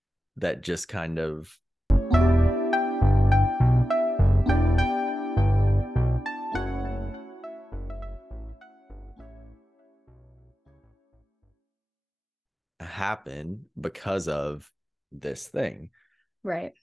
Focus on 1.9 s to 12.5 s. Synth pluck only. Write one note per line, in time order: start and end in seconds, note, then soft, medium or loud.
1.90 2.16 C#5 medium
2.14 2.74 E5 loud
2.73 3.27 G5 loud
3.32 3.92 G5 loud
3.90 4.45 E5 loud
4.49 4.76 G5 loud
4.78 6.30 G5 loud
6.26 6.56 A5 loud
6.55 7.46 F#5 loud
7.44 7.86 E5 medium
7.90 8.01 E5 medium
8.02 8.62 E5 medium
8.61 9.21 F#5 medium
9.20 10.92 E5 medium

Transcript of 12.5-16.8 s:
happen because of this thing. Right.